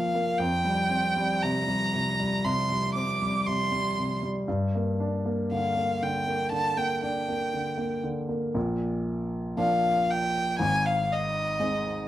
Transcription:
Already playing: A#2 F3 A#3 D4 F5
0.15 A#3
0.39 F2 G5
0.65 G3
0.90 C4
1.16 G3
1.42 C3 A#5
1.67 G3
1.94 C3
2.20 G3
2.44 C3 C6
2.70 G3
2.95 C4 D6
3.22 G3
3.46 C3 C6
3.72 G3
3.98 C3
4.23 G3
4.48 G2
4.75 A#3
5.00 D4
5.26 A#3
5.52 D3 F5
5.77 A#3
6.02 D3 G5
6.26 A#3
6.52 D3 A5
6.77 A#3 G5
7.02 D4 G5
7.29 A#3
7.53 D3
7.78 A#3
8.03 D3
8.29 A#3
8.54 A#1 A#2
9.57 F3 A#3 D4 F5
10.11 G5
10.59 G#1 G#2 G#5
10.86 F5
11.12 D#5
11.60 G#3 C4 D#4

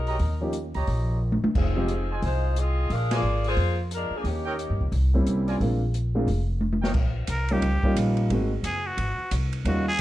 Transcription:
Already playing: B1 G#3 D#4 F#4 A#4
0.07 G4 C#5 D#5 A#5, open hi-hat
0.19 D#2, kick, open hi-hat
0.41 F3 A#3 C#4 D#4 G4
0.53 closed hi-hat
0.74 C#2 G4 C#5 D#5 A#5, open hi-hat
0.87 A#1, kick, open hi-hat
1.32 high tom
1.43 muted upright bass stroke, high tom
1.55 F1 F3 C4 D#4 G#4, kick, crash
1.76 F3 G#3 C4 D#4 G4
1.88 closed hi-hat
2.10 F4 C5 D#5 G#5
2.22 C2 G#3 D#4 F4 C5, kick, open hi-hat
2.56 C4 F4 G#4 D#5, closed hi-hat
2.90 A#1 D4 G#4 A#4 F5, kick, open hi-hat
3.10 A#3 F4 A#4 D5 G#5, snare, ride
3.14 F4 G#4
3.22 G#1
3.44 A#3 F4 G#4 C5, open hi-hat
3.57 F2, kick, open hi-hat
3.91 G#3 D4 F4 A#4, closed hi-hat
4.10 muted upright bass stroke
4.16 F3 A#3 D4 G#4
4.24 D#2 C#4 G4, kick, open hi-hat
4.28 D#3 A#3
4.45 D#4 A#4 C#5 G5
4.59 closed hi-hat
4.70 G2
4.81 C#2
4.92 C2, kick, open hi-hat
5.14 G3 A#3 C4 C#4 E4
5.26 C2, closed hi-hat
5.47 F4 A#4 D5 G#5, open hi-hat
5.60 A#1 G#3 A#3 C4 D4 F4, kick, open hi-hat
5.94 closed hi-hat
6.15 G#3 A#3 C4 D4 F4
6.27 F1, kick, open hi-hat
6.61 high tom
6.73 high tom
6.82 D#4 A#4 C#5 G5, snare
6.94 A#1, kick, crash
7.27 C2 A#4, kick, hi-hat pedal, ride
7.49 G3 A#3 C#4 D#4 F4 G4, ride
7.62 C#2, kick, ride
7.83 G3 A#3 C#4 D#4 F4, muted upright bass stroke, kick
7.96 A#1, hi-hat pedal, ride
8.17 ride
8.30 G#1 G#3 A#3 C4 D#4 F#4, kick, ride
8.63 F#1 G#4, kick, hi-hat pedal, ride
8.87 F#4
8.97 G#1, kick, ride
9.18 muted upright bass stroke
9.31 C2, kick, hi-hat pedal, ride
9.53 ride
9.65 D#2 G3 A#3 C#4 D#4 F4 F#4, kick, ride
9.88 G#4

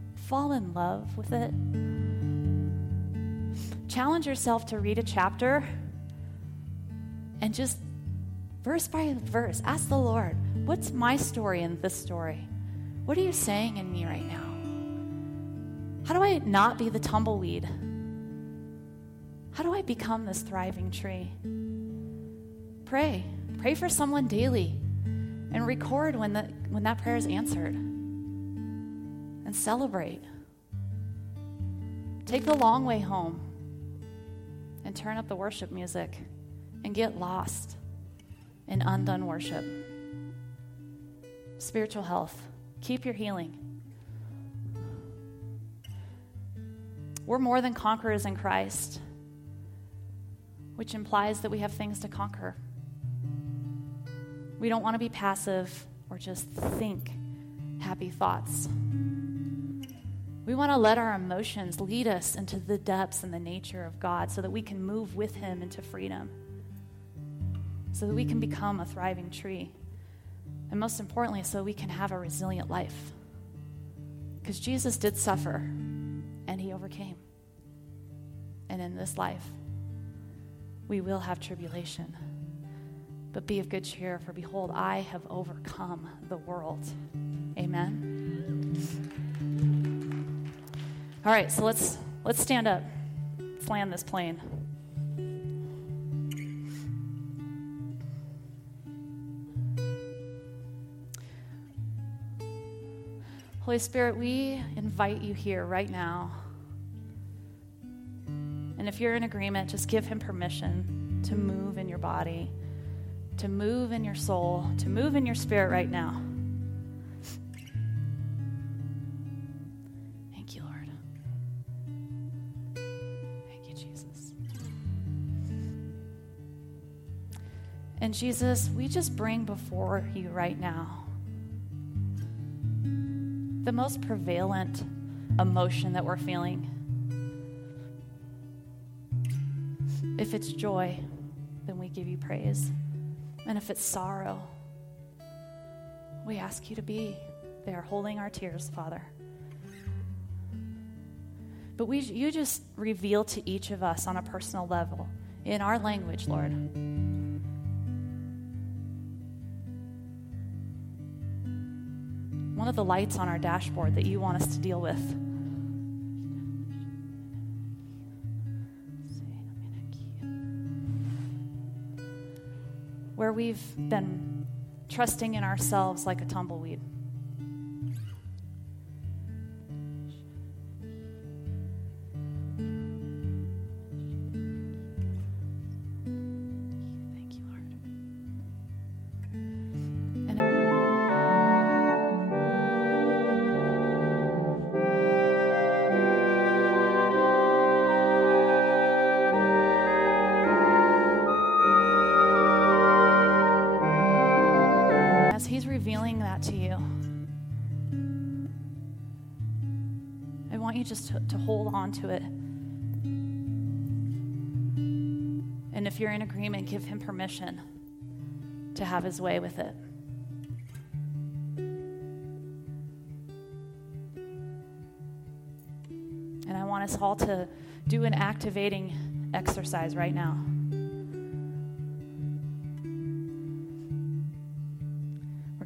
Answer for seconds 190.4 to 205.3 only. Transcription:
Already playing: C3 A3 C4 A4 A5
190.52 D#4
190.71 C4 C6
190.89 A3
191.08 D3 F#4 A#5
191.29 F#3
191.48 A3
191.69 D4
191.89 A3 A5
192.10 F#3
192.29 G2 D3 A#3 G4 G5
192.51 G3
192.70 A#3
192.92 D4
193.12 A#3
193.32 G3
193.52 D2 D3
193.92 D#3
194.35 F3
194.73 C3 G3 D#4 G4 G5
195.51 F5
195.90 B2 G3 F4 G4 G5
196.73 C6
197.09 C3 G3 D#4 G4
197.88 A#5
198.23 G#5
198.98 G5
199.32 D#2 G3 D#4 G4 A#5
199.87 G#4
200.07 G#5
200.45 D2 G#3 F4 A#4 A#5
201.26 D#6
201.59 G3 D#4 A#4
201.63 D#2
202.35 D6
202.72 C6
203.42 A#5
203.80 C2 D#3 G3 C5 G5
204.01 G3
204.18 C4
204.37 D#4
204.54 C4 F5
204.74 G3
204.90 D2 D3 A4 F#5
205.12 F#3

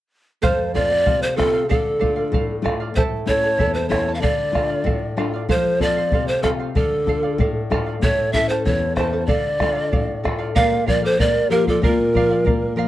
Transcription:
0.42 F2 A4 C5 F5, bombo low
0.74 A3 C4 F4 A4 C5 D5 F5, bombo low
0.90 C5 F5
1.05 C3 A4 C5 F5, bombo low
1.23 C5
1.36 A3 C4 F4 A4 C5 F5, bombo rim, bombo low
1.53 C5 F5
1.69 D3 A4 D5 F5, bombo low
1.99 A3 D4 F4 A4 D5 F5, bombo low
2.16 D5 F5
2.32 A2 A4 D5 F5, bombo low
2.62 A3 D4 F4 A4 D5 F5, bombo rim, bombo low
2.80 D5 F5
2.94 A2 E4 A4 C5 E5 A5, bombo low
3.26 A3 C#4 E4 C#5 E5, bombo low
3.30 A4 A5
3.44 E4 A4 A5
3.58 E2 E4 A4 E5 A5, bombo low
3.74 C5
3.89 A3 C#4 E4 A4 C#5 E5 A5, bombo rim, bombo low
4.08 E4 A4 A5
4.15 F5
4.20 D3 A4 D5 F5, bombo low
4.52 A3 D4 F4 A4 D5 F5, bombo rim, bombo low
4.69 D5 F5
4.84 A2 A4 D5 F5, bombo low
5.17 A3 D4 F4 A4 D5 F5, bombo rim
5.33 D5 F5
5.49 F3 A4 C5 F5, bombo low
5.80 C4 F4 A4 C5 D5 F5, bombo low
5.96 C5 F5
6.12 C3 A4 C5 F5, bombo low
6.28 C5
6.43 C4 F4 A4 C5 F5, bombo rim, bombo low
6.59 C5 F5
6.75 D3 A4 D5 F5, bombo low
7.06 D4 F4 A4 D5 F5, bombo low
7.23 D5 F5
7.38 A2 A4 D5 F5, bombo low
7.70 D4 F4 A4 D5 F5, bombo rim, bombo low
7.86 D5 F5
8.01 A2 E4 A4 C#5 E5 A5, bombo low
8.33 C#4 E4 A4 E5 A5, bombo low
8.49 E4 A4 C5 A5
8.65 E2 E4 A4 C#5 E5 A5, bombo low
8.96 C#4 E4 A4 C5 E5 A5, bombo rim, bombo low
9.13 E4 A4 A5
9.27 D3 A4 D5 F5, bombo low
9.60 D4 F4 A4 D5 F5, bombo rim, bombo low
9.75 D5 F5
9.92 A2 A4 D5 F5, bombo low
10.23 D4 F4 A4 D5 F5, bombo rim, bombo low
10.39 D5 F5
10.55 A#2 A#4 D5 F5, bombo low
10.86 F3 A#4 D5 F5, bombo low
11.03 A4 C5 D5 F5
11.19 A#3 A#4 D5 F5, bombo low
11.50 F3 G4 A#4 D5 F5
11.67 F4 A4 D5 F5, bombo low
11.82 A#2 F4 A#4 D5 F5, bombo low
12.14 F3 A#4 D5 F5, bombo low
12.30 D5 F5
12.45 A#3 A#4 D5 F5, bombo low
12.76 F3 A#4 D5 F5

